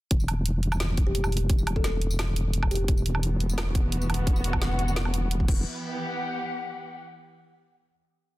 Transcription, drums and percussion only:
0.11 kick loud
0.11 closed hi-hat medium
0.20 tambourine soft
0.28 closed hi-hat medium
0.28 low woodblock medium
0.46 closed hi-hat medium
0.63 closed hi-hat soft
0.72 tambourine soft
0.72 low woodblock medium
0.80 snare loud
0.80 closed hi-hat medium
0.97 kick loud
0.97 closed hi-hat medium
1.15 closed hi-hat medium
1.24 tambourine soft
1.24 low woodblock medium
1.32 closed hi-hat medium
1.37 closed hi-hat medium
1.50 kick loud
1.50 closed hi-hat medium
1.58 tambourine soft
1.67 closed hi-hat medium
1.67 low woodblock medium
1.76 kick medium
1.84 snare medium
1.84 closed hi-hat medium
2.02 closed hi-hat soft
2.11 tambourine soft
2.19 snare loud
2.19 closed hi-hat medium
2.19 low woodblock medium
2.36 closed hi-hat medium
2.53 closed hi-hat medium
2.63 kick medium
2.63 low woodblock medium
2.71 closed hi-hat medium
2.71 tambourine soft
2.75 closed hi-hat medium
2.88 kick loud
2.88 closed hi-hat medium
2.97 tambourine soft
3.06 closed hi-hat medium
3.15 low woodblock medium
3.23 closed hi-hat medium
3.40 closed hi-hat soft
3.49 tambourine soft
3.58 snare loud
3.58 closed hi-hat medium
3.58 low woodblock medium
3.75 kick loud
3.75 closed hi-hat medium
3.92 closed hi-hat medium
4.01 tambourine soft
4.10 closed hi-hat medium
4.10 low woodblock medium
4.14 closed hi-hat medium
4.27 kick loud
4.27 closed hi-hat medium
4.36 tambourine soft
4.44 closed hi-hat medium
4.53 kick medium
4.53 low woodblock medium
4.62 snare medium
4.62 closed hi-hat medium
4.79 closed hi-hat soft
4.88 tambourine soft
4.96 snare loud
4.96 closed hi-hat medium
5.05 low woodblock medium
5.14 closed hi-hat medium
5.31 closed hi-hat medium
5.40 kick medium
5.48 kick loud
5.48 crash medium

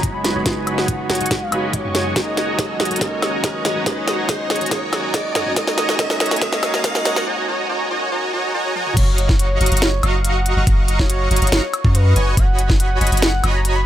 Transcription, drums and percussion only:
0.03 kick loud
0.03 closed hi-hat medium
0.24 snare medium
0.24 closed hi-hat medium
0.46 kick loud
0.46 snare medium
0.46 closed hi-hat medium
0.67 closed hi-hat medium
0.67 high woodblock medium
0.78 snare medium
0.88 kick loud
0.88 closed hi-hat medium
1.10 snare medium
1.10 closed hi-hat soft
1.15 closed hi-hat medium
1.21 closed hi-hat soft
1.26 closed hi-hat medium
1.31 kick loud
1.31 snare medium
1.31 closed hi-hat medium
1.52 closed hi-hat medium
1.52 high woodblock medium
1.73 kick loud
1.73 closed hi-hat medium
1.95 snare medium
1.95 closed hi-hat medium
2.16 kick loud
2.16 snare medium
2.16 closed hi-hat medium
2.37 snare medium
2.37 closed hi-hat medium
2.59 kick loud
2.59 snare medium
2.59 closed hi-hat medium
2.80 snare medium
2.80 closed hi-hat soft
2.85 closed hi-hat medium
2.91 closed hi-hat soft
2.96 closed hi-hat medium
3.01 kick loud
3.01 snare medium
3.01 closed hi-hat medium
3.22 snare medium
3.22 closed hi-hat medium
3.22 high woodblock medium
3.44 kick loud
3.44 snare medium
3.44 closed hi-hat medium
3.65 snare medium
3.65 closed hi-hat medium
3.86 kick loud
3.86 snare medium
3.86 closed hi-hat medium
4.08 snare medium
4.08 closed hi-hat medium
4.29 kick loud
4.29 snare medium
4.29 closed hi-hat medium
4.50 snare medium
4.50 closed hi-hat soft
4.56 closed hi-hat medium
4.61 closed hi-hat soft
4.66 closed hi-hat medium
4.71 kick loud
4.71 snare medium
4.71 closed hi-hat medium
4.93 snare medium
4.93 closed hi-hat medium
4.93 high woodblock medium
5.14 kick loud
5.14 snare medium
5.14 closed hi-hat medium
5.35 snare medium
5.35 closed hi-hat medium
5.56 kick medium
5.56 snare medium
5.56 closed hi-hat medium
5.67 snare medium
5.78 snare medium
5.78 closed hi-hat medium
5.89 snare medium
5.99 kick loud
5.99 snare medium
5.99 closed hi-hat medium
6.10 snare medium
6.20 snare loud
6.20 closed hi-hat soft
6.26 closed hi-hat medium
6.31 snare medium
6.31 closed hi-hat soft
6.36 closed hi-hat medium
6.42 kick loud
6.42 snare loud
6.42 closed hi-hat medium
6.53 snare medium
6.63 snare loud
6.63 closed hi-hat medium
6.63 high woodblock medium
6.74 snare medium
6.84 kick loud
6.84 snare loud
6.84 closed hi-hat medium
6.95 snare medium
7.05 snare loud
7.05 closed hi-hat medium
7.16 snare medium
8.76 high tom medium
8.87 mid tom medium
8.97 kick loud
8.97 closed hi-hat medium
8.97 crash loud
9.18 closed hi-hat medium
9.29 kick loud
9.29 snare soft
9.39 closed hi-hat medium
9.61 closed hi-hat medium
9.66 closed hi-hat medium
9.72 closed hi-hat medium
9.77 closed hi-hat medium
9.82 snare loud
9.82 closed hi-hat medium
10.03 closed hi-hat medium
10.03 high woodblock medium
10.25 closed hi-hat medium
10.46 closed hi-hat medium
10.67 kick loud
10.67 closed hi-hat medium
10.88 closed hi-hat medium
10.99 kick medium
10.99 snare soft
11.10 closed hi-hat medium
11.31 closed hi-hat medium
11.36 closed hi-hat medium
11.42 closed hi-hat medium
11.47 closed hi-hat medium
11.52 snare loud
11.52 closed hi-hat medium
11.74 closed hi-hat medium
11.74 high woodblock medium
11.85 kick loud
11.95 closed hi-hat medium
12.16 closed hi-hat medium
12.37 kick loud
12.37 closed hi-hat medium
12.59 closed hi-hat medium
12.70 kick loud
12.70 snare soft
12.80 closed hi-hat medium
13.01 closed hi-hat medium
13.07 closed hi-hat medium
13.12 closed hi-hat soft
13.17 closed hi-hat medium
13.22 snare loud
13.22 closed hi-hat medium
13.44 closed hi-hat medium
13.44 high woodblock medium
13.65 closed hi-hat medium

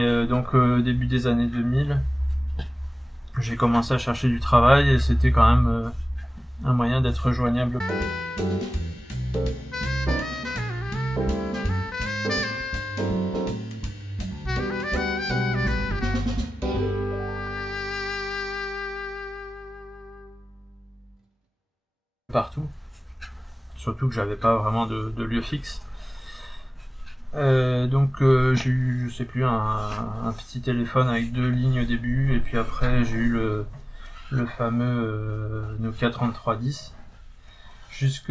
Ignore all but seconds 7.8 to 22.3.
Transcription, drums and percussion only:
7.89 ride soft
8.02 ride medium
8.38 hi-hat pedal medium
8.38 ride medium
8.49 snare soft
8.61 snare soft
8.61 ride medium
8.74 ride medium
9.10 hi-hat pedal medium
9.10 ride medium
9.34 ride soft
9.46 ride medium
9.83 hi-hat pedal medium
9.83 ride medium
10.06 kick medium
10.19 ride medium
10.31 snare soft
10.43 snare soft
10.56 hi-hat pedal medium
10.56 ride medium
10.92 ride medium
11.29 hi-hat pedal medium
11.29 ride medium
11.53 snare soft
11.65 ride medium
12.01 hi-hat pedal soft
12.01 ride medium
12.38 ride medium
12.74 hi-hat pedal soft
12.74 ride medium
12.97 snare soft
12.97 ride medium
13.34 snare soft
13.47 hi-hat pedal medium
13.47 ride medium
13.71 ride soft
13.84 ride medium
14.20 hi-hat pedal medium
14.20 ride medium
14.56 ride medium
14.80 ride soft
14.93 hi-hat pedal medium
14.93 ride medium
15.29 ride medium
15.66 hi-hat pedal medium
15.66 mid tom soft
15.78 mid tom soft
15.91 mid tom medium
16.02 snare medium
16.14 snare medium
16.26 snare medium
16.37 snare medium
16.37 hi-hat pedal medium
16.62 kick medium
16.62 crash medium

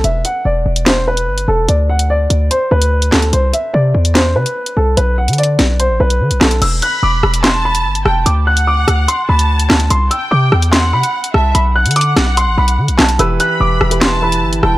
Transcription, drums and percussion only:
0.04 closed hi-hat medium
0.25 closed hi-hat medium
0.76 closed hi-hat medium
0.86 snare loud
0.86 clap medium
0.86 closed hi-hat medium
1.17 closed hi-hat medium
1.38 closed hi-hat medium
1.69 closed hi-hat medium
1.99 closed hi-hat medium
2.30 closed hi-hat medium
2.51 closed hi-hat medium
2.82 closed hi-hat medium
3.02 closed hi-hat medium
3.12 snare loud
3.12 clap loud
3.22 closed hi-hat medium
3.33 closed hi-hat medium
3.54 closed hi-hat medium
4.05 closed hi-hat medium
4.15 snare loud
4.15 clap loud
4.15 closed hi-hat medium
4.46 closed hi-hat medium
4.66 closed hi-hat medium
4.97 closed hi-hat medium
5.28 closed hi-hat medium
5.33 closed hi-hat medium
5.38 closed hi-hat medium
5.43 closed hi-hat medium
5.59 snare medium
5.59 closed hi-hat medium
5.80 closed hi-hat medium
6.10 closed hi-hat medium
6.31 closed hi-hat medium
6.41 snare loud
6.41 clap medium
6.51 closed hi-hat medium
6.62 closed hi-hat medium
6.62 crash loud
6.82 closed hi-hat medium
7.23 cross-stick loud
7.34 closed hi-hat medium
7.44 snare loud
7.44 clap loud
7.44 closed hi-hat medium
7.75 closed hi-hat medium
7.95 closed hi-hat medium
8.06 cross-stick loud
8.26 closed hi-hat medium
8.57 closed hi-hat medium
8.88 cross-stick loud
8.88 closed hi-hat medium
9.08 closed hi-hat medium
9.39 closed hi-hat medium
9.60 closed hi-hat medium
9.70 cross-stick loud
9.70 snare loud
9.70 clap medium
9.80 closed hi-hat medium
9.90 closed hi-hat medium
10.11 closed hi-hat medium
10.52 cross-stick loud
10.62 closed hi-hat medium
10.73 snare loud
10.73 clap medium
10.73 closed hi-hat medium
11.03 closed hi-hat medium
11.24 closed hi-hat medium
11.34 cross-stick loud
11.55 closed hi-hat medium
11.86 closed hi-hat medium
11.91 closed hi-hat medium
11.96 closed hi-hat medium
12.01 closed hi-hat medium
12.17 cross-stick loud
12.17 snare medium
12.17 closed hi-hat medium
12.37 closed hi-hat medium
12.68 closed hi-hat medium
12.88 closed hi-hat medium
12.99 cross-stick loud
12.99 snare loud
12.99 clap loud
13.09 closed hi-hat medium
13.19 closed hi-hat medium
13.40 closed hi-hat medium
13.81 cross-stick loud
13.91 closed hi-hat medium
14.01 snare loud
14.01 clap loud
14.01 closed hi-hat medium
14.32 closed hi-hat medium
14.53 closed hi-hat medium
14.63 cross-stick loud

